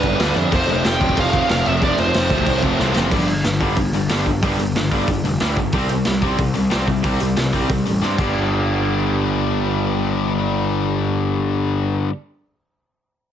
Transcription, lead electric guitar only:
0.00 0.33 B4 loud
0.54 0.87 C5 loud
0.87 1.19 G5 loud
1.20 1.50 F5 loud
1.51 1.67 F5 loud
1.67 1.83 E5 loud
1.84 1.98 D5 loud
2.00 2.60 C5 medium

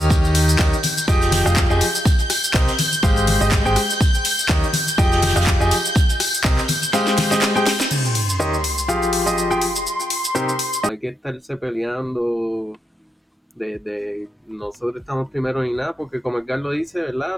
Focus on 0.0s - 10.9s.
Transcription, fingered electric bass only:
0.00 0.57 D#2 medium
1.08 1.43 F1 medium
1.46 1.67 F1 medium
1.70 1.80 F1 medium
2.54 2.66 C2 loud
3.03 3.38 G#1 loud
3.41 3.62 G#1 medium
3.65 3.75 G#1 loud
4.49 4.61 D#2 loud
4.98 5.33 F1 medium
5.36 5.58 F1 loud
5.60 5.70 F1 medium
6.45 6.56 C2 loud

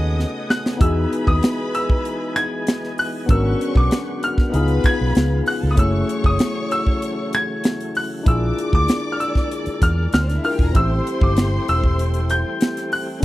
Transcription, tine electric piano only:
0.00 0.75 A3 medium
0.00 0.76 C#4 soft
0.00 0.77 D#4 medium
0.00 0.78 G#4 medium
0.77 3.23 B3 medium
0.77 3.24 D#4 medium
0.77 3.25 F#4 soft
0.83 3.26 G#4 medium
3.26 4.48 B3 medium
3.26 4.50 D4 medium
3.26 4.51 F#4 soft
3.32 4.52 A#4 medium
4.50 5.73 B3 medium
4.50 5.74 D#4 medium
4.54 4.60 E4 soft
4.54 5.76 G#4 medium
4.60 5.79 F4 medium
5.75 8.21 A3 medium
5.75 8.22 C#4 soft
5.75 8.23 E4 medium
5.80 8.24 G#4 medium
8.23 10.38 D4 medium
8.23 10.39 E4 medium
8.27 10.40 F4 medium
8.27 10.41 G#4 medium
10.42 10.74 D4 soft
10.42 10.73 E4 soft
10.42 10.75 F4 soft
10.42 10.76 A#4 medium
10.72 13.18 C4 medium
10.72 13.19 E4 soft
10.76 13.20 G4 medium
10.76 13.21 C5 medium
13.20 13.25 C#4 medium

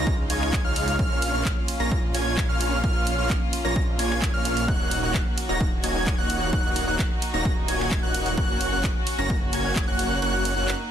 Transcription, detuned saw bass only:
0.00 0.28 C#2 loud
0.30 0.62 C#2 loud
0.65 0.97 C#2 loud
0.99 1.31 A#1 medium
1.34 1.50 A#1 loud
1.80 2.12 A#1 loud
2.14 2.47 A#1 medium
2.49 2.81 A#1 loud
2.84 3.16 A#1 loud
3.18 3.34 A#1 loud
3.64 3.97 A#1 loud
3.99 4.31 A#1 loud
4.34 4.66 A#1 loud
4.68 5.01 D#1 medium
5.03 5.19 D#1 loud
5.49 5.81 D#1 medium
5.84 6.16 D#1 loud
6.18 6.51 D#1 loud
6.53 6.85 D#1 loud
6.87 7.04 D#1 loud
7.34 7.66 D#1 loud
7.68 8.01 D#1 loud
8.03 8.35 D#1 loud
8.38 8.70 F#1 medium
8.72 8.88 F#1 loud
9.18 9.51 F#1 loud
9.53 9.85 F#1 loud
9.88 10.20 F#1 loud
10.22 10.54 F#1 loud
10.57 10.73 F#1 loud

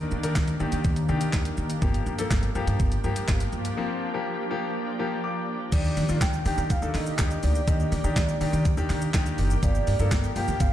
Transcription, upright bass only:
0.12 0.37 D#3 loud
0.36 0.52 D#2 loud
0.60 0.68 D#3 loud
0.73 0.80 D#3 medium
0.85 1.10 D#2 loud
1.09 1.25 D#3 medium
1.33 1.49 D#2 medium
1.58 1.73 D#3 loud
1.82 1.98 G1 loud
2.06 2.22 G2 loud
2.31 2.47 G1 loud
2.55 2.63 G2 loud
2.67 2.75 G2 medium
2.80 2.96 G1 loud
3.04 3.20 G2 medium
3.29 3.44 G1 medium
3.53 3.69 G2 medium
5.72 5.88 D#2 loud
5.97 6.05 D#3 loud
6.09 6.17 D#3 medium
6.21 6.37 D#2 loud
6.46 6.53 D#3 loud
6.58 6.66 D#3 loud
6.70 6.78 D#2 loud
6.82 6.90 D#2 medium
6.95 7.10 D#3 loud
7.19 7.35 D#2 medium
7.43 7.59 D2 loud
7.68 7.83 D#2 loud
7.92 8.00 D#3 loud
8.04 8.12 D#3 medium
8.16 8.32 D#2 loud
8.41 8.49 D#3 medium
8.53 8.61 D#3 medium
8.65 8.73 D#2 loud
8.77 8.85 D#2 medium
8.90 9.06 D#3 loud
9.14 9.30 D#2 medium
9.39 9.54 F#1 medium
9.63 9.79 G1 loud
9.87 9.95 G2 loud
9.99 10.07 G2 loud
10.11 10.27 G1 loud
10.36 10.44 G2 medium
10.48 10.56 G2 medium
10.60 10.68 G1 loud

